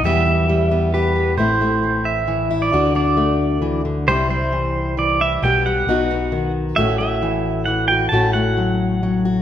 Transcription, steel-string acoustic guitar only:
\new Staff \with { instrumentName = "Steel-string acoustic guitar" } { \time 3/4 \key a \dorian \tempo 4 = 133 << { <e g b g'>8 b8 g8 b8 g'8 b8 | <a c' e'>8 a2 e'8 | <d' fis'>8 d'2~ d'8 | <g c' e'>8 g2 e'8 |
<g b g'>8 g8 <b dis' fis'>8 b4. | <a cis' fis'>8 a2 fis'8 | <a cis' fis'>8 a2 fis'8 | } \\ { e,2. | a,4 e4 e4 | d4 a4 e8 d8 | c4 e4 e4 |
b,4 b,4 dis4 | a,4 e4 e4 | a,4 fis4 fis4 | } >> }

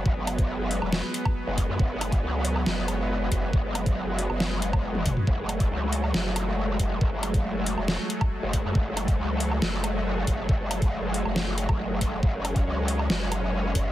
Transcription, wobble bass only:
\new Staff \with { instrumentName = "Wobble bass" } { \clef bass \time 4/4 \key fis \minor \tempo 4 = 138 fis,,16 fis,,4. e,,8 r4 fis,,8 fis,16 | fis,,4 cis,4 fis,,4. fis,,8 | fis,,16 fis,,4. fis,,2 r16 | fis,,4 cis,4 fis,,4. fis,,8 |
fis,,16 fis,,4. e,,8 r4 fis,,8 fis,16 | fis,,4 cis,4 fis,,4. fis,,8 | fis,,16 fis,,4. fis,,4 fis,,8. fis,,8 | fis,,4 cis,4 fis,,4. fis,,8 | }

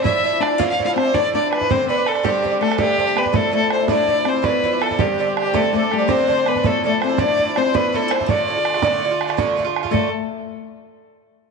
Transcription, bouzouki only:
\new Staff \with { instrumentName = "Bouzouki" } { \time 9/8 \key d \dorian \tempo 4. = 109 <a, f d' e'>8 <a, f d' e'>16 <f d' e'>8 <f d' e'>16 <a, f d' e'>8 <a, f d' e'>16 <f d' e'>8 <f d' e'>16 <a, f d' e'>8 <a, f d' e'>16 <f d' e'>8 <f d' e'>16 | <g, d c' d'>8 <g, d c' d'>16 <d c' d'>8 <d c' d'>16 <g, d c' d'>8 <g, d c' d'>16 <d c' d'>8 <d c' d'>16 <g, d c' d'>8 <g, d c' d'>16 <d c' d'>8 <d c' d'>16 | <a, f d' e'>8 <a, f d' e'>16 <f d' e'>8 <f d' e'>16 <a, f d' e'>8 <a, f d' e'>16 <f d' e'>8 <f d' e'>16 <a, f d' e'>8 <a, f d' e'>16 <f d' e'>8 <f d' e'>16 | <g, d c' d'>8 <g, d c' d'>16 <d c' d'>8 <d c' d'>16 <g, d c' d'>8 <g, d c' d'>16 <d c' d'>8 <d c' d'>16 <g, d c' d'>8 <g, d c' d'>16 <d c' d'>8 <d c' d'>16 |
<a, f d' e'>8 <a, f d' e'>16 <f d' e'>8 <f d' e'>16 <a, f d' e'>8 <a, f d' e'>16 <f d' e'>8 <f d' e'>16 <a, f d' e'>8 <a, f d' e'>16 <f d' e'>8 <f d' e'>16 | <a, d a f'>8 <a, d a f'>16 <d a f'>8 <d a f'>16 <a, d a f'>8 <a, d a f'>16 <d a f'>8 <d a f'>16 <a, d a f'>8 <a, d a f'>16 <d a f'>8 <d a f'>16 | <a, d a f'>8 r1 | }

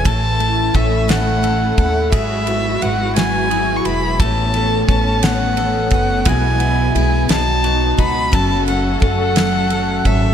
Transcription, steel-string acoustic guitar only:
\new Staff \with { instrumentName = "Steel-string acoustic guitar" } { \time 6/8 \key e \major \tempo 4. = 58 a,8 e'8 a'8 a8 e'8 a'8 | gis,8 e'8 b'8 fis8 e'8 b'8 | a8 a'8 cis''8 b8 a'8 cis''8 | b,8 e'8 gis'8 b,8 dis'8 fis'8 |
fis,8 cis'8 a'8 fis8 cis'8 a'8 | }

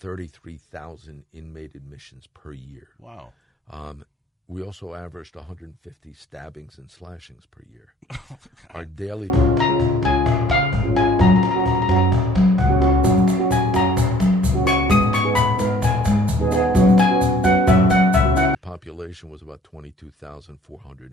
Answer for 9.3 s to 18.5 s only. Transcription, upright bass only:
\new Staff \with { instrumentName = "Upright bass" } { \clef bass \time 4/4 \key fis \mixolydian \tempo 4 = 130 cis,16 cis4~ cis16 cis,8 r8 cis8 gis,,4 | fis,16 fis4~ fis16 fis,8 r8 fis8 cis,4 | fis,16 fis4~ fis16 fis,8 r8 fis8 cis,4 | gis,16 gis,4~ gis,16 gis,8 r8 gis,8 dis,4 |
fis,16 fis4~ fis16 fis,16 r16 fis,8 fis8 cis,4 | }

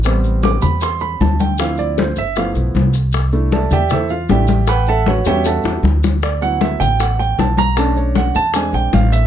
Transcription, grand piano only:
\new Staff \with { instrumentName = "Grand piano" } { \time 4/4 \key a \minor \tempo 4 = 155 << { r4 d'''8 b''8 c'''8 b''8 a''8 g''8 | f''8 d''8 c''8 e''8 f''8 r4. | r4 <a' d'' e'' a''>8 <g' d'' e'' g''>8 <e' a' c'' e''>8 <f' f''>8 <g' d'' e'' g''>4 | <b' fis'' g'' b''>8 <a' e'' fis'' a''>8 <fis' b' cis'' fis''>8 <g' cis'' e'' g''>8 <a' e'' fis'' a''>4 r4 |
d''8 fis''8 e''8 g''8 fis''8 g''8 a''8 bes''8 | a''8 cis''8 fis''8 a''8 gis''8 g''8 f''8 e''8 | } \\ { <g b c'>1 | <f c' e'>4. r8 <f a b e'>4. r8 | r8 <a d' e'>8 r2 <a d' e'>8 r8 | r4. <g b cis' fis'>4. r4 |
r8 <fis b e'>2.~ <fis b e'>8 | <a cis' d'>4. r8 <gis bis d'>2 | } >> }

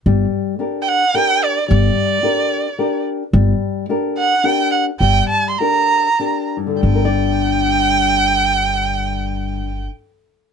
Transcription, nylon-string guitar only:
\new Staff \with { instrumentName = "Nylon-string guitar" } { \time 3/4 \key g \minor \tempo 4 = 105 g4 <d' g' bes'>4 <d' g' bes'>4 | g4 <d' g' bes'>4 <d' g' bes'>4 | g4 <d' g' bes'>4 <d' g' bes'>4 | g4 <d' g' bes'>4 <d' g' bes'>4 |
<g, d g d' bes' d''>2.~ | <g, d g d' bes' d''>2. | }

